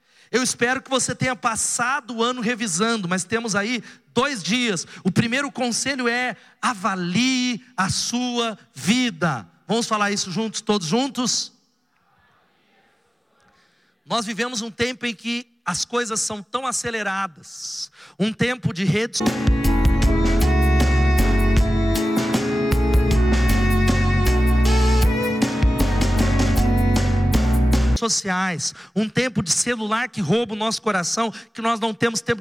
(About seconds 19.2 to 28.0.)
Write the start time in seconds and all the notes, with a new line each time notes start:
Already playing: A3 C#4 E4 F#4 A4 B4 G#5
19.25 C#4, snare, closed hi-hat, shaker
19.47 kick
19.64 E1 A3 C#4 E4 G#5, closed hi-hat, shaker
19.85 kick, shaker
20.00 A3 C#4, kick, closed hi-hat, shaker
20.05 E4 G#4
20.24 snare
20.41 C#2 F#4 F#5, closed hi-hat, shaker
20.62 shaker
20.80 snare, closed hi-hat, shaker
21.17 F#1 A3 C#4 E4 G#4, snare, closed hi-hat, shaker
21.39 shaker
21.57 E4, kick, closed hi-hat, shaker
21.94 A3 C#4 E4 G#4, closed hi-hat, shaker
22.16 snare, shaker
22.33 C#4 G#4, snare, closed hi-hat, shaker
22.70 B1 A3 C#4 E4 A4 G#5, kick, closed hi-hat, shaker
22.94 kick, shaker
23.07 A3 C#4 F#4, kick, closed hi-hat, shaker
23.13 D#4 F#4
23.32 snare
23.49 F#1, snare, closed hi-hat, shaker
23.70 shaker
23.87 snare, closed hi-hat, shaker
24.24 B1 A3 C#4 D#4 F#4, closed hi-hat, shaker
24.47 shaker
24.64 A4, open hi-hat, shaker
25.01 A3 C#4 D#4 F#4 B4, kick, closed hi-hat, shaker
25.23 shaker
25.41 C#4 D#4, snare, closed hi-hat, shaker
25.63 kick
25.78 F#1 A3 C#4 D#4, snare, closed hi-hat, shaker
25.82 F#4
26.01 snare, closed hi-hat, shaker
26.14 A3 C#4, shaker
26.19 C#4 D#4 F#4, snare, closed hi-hat
26.39 snare, closed hi-hat
26.56 F#1 B3 F#5, closed hi-hat, shaker
26.78 shaker
26.94 snare, closed hi-hat, shaker
27.32 B1 A3 C#4 D#4 F#4, snare, closed hi-hat, shaker
27.53 shaker
27.72 B3, snare, closed hi-hat, shaker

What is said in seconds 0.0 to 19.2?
Eu espero que você tenha passado o ano revisando, mas temos aí dois dias. O primeiro conselho é avalie a sua vida. Vamos falar isso juntos, todos juntos? Nós vivemos um tempo em que as coisas são tão aceleradas, um tempo de redes